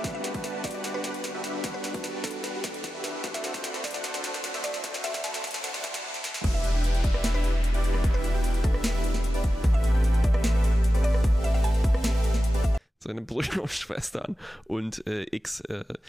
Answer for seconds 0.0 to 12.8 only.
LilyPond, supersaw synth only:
\new Staff \with { instrumentName = "Supersaw synth" } { \time 4/4 \key e \minor \tempo 4 = 150 <d' fis' g' b' fis''>8. <d' fis' g' b' a''>8. <d' fis' g' b' fis''>8. <d' fis' g' b' fis''>8 r8 <d' fis' g' b' e''>8. | <d' fis' g' b' fis''>8. <d' fis' g' b' a''>8. <d' fis' g' b' fis''>8. <d' fis' g' b' fis''>8 r8 <d' fis' g' b' e''>8. | <d' fis' a' c'' fis''>8. <d' fis' a' c'' b''>8. <d' fis' a' c'' fis''>8. <d' fis' a' c'' fis''>8 r8 <d' fis' a' c'' e''>8. | <d' fis' a' c'' fis''>8. <d' fis' a' c'' b''>8. <d' fis' a' c'' fis''>8. <d' fis' a' c'' fis''>8 r4 r16 |
<d' e' g' b' e''>8. <d' e' g' b' g''>8. <d' e' g' b' e''>8. <d' e' g' b' e''>8 r8 <d' e' g' b' d''>8. | <d' e' g' b' e''>8. <d' e' g' b' g''>8. <d' e' g' b' e''>8. <d' e' g' b' e''>8 r8 <d' e' g' b' d''>8. | <c' g' a' b' e''>8. <c' g' a' b' g''>8. <c' g' a' b' e''>8. <c' g' a' b' e''>8 r8 <c' g' a' b' d''>8. | <c' g' a' b' e''>8. <c' g' a' b' g''>8. <c' g' a' b' e''>8. <c' g' a' b' e''>8 r8 <c' g' a' b' d''>8. | }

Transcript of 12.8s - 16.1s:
seine Brüder und Schwestern und äh, X äh,